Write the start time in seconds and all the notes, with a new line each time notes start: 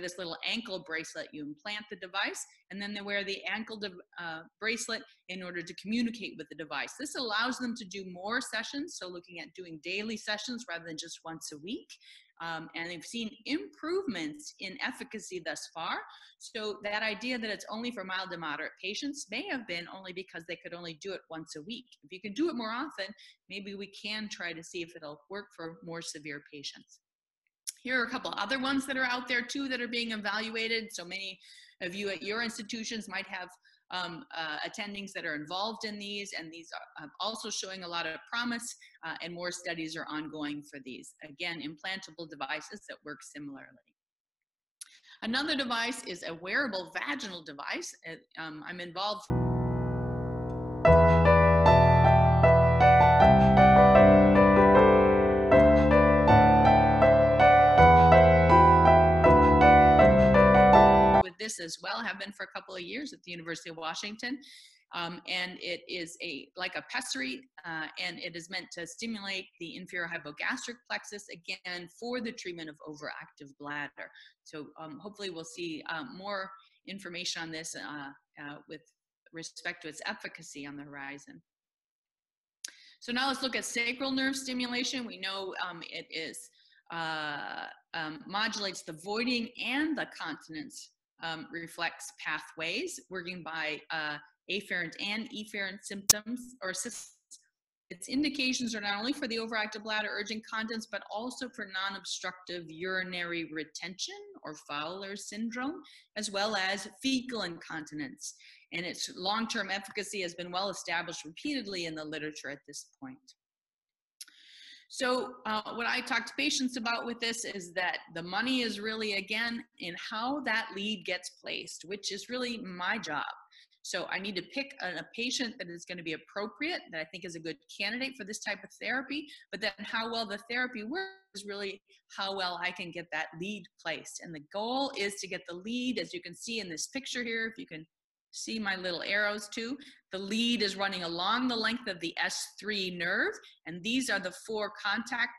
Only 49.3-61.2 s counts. Already playing: B1 E3 B3 F#4 A4 B4
50.85 E2 B4 E5
51.25 B4 D5
51.66 B2 E5 A5
52.04 E5 G5
52.43 B4 E5
52.81 D5 F#5
53.01 F#5 A5
53.20 C2 E5 G5
53.57 D5 F#5
53.76 B4 D5
53.95 G2 C5 E5
54.35 B4 D5
54.56 G4 B4
54.75 A4 C5
55.51 D2 C5 E5
55.91 B4 D5
56.28 A2 F#5 A5
56.65 E5 G5
57.02 C5 E5
57.40 D5 F#5
57.78 E2 B4 F#5
58.12 C5 E5
58.50 E4 F#4 G5 B5
58.85 E5 G5
59.24 D2 E4 F#4 B4 E5
59.61 D5 F#5
59.99 C2 C5 E5
60.34 B4 D5
60.54 D5 F#5
60.73 E4 G4 E5 A5
61.14 E5 G5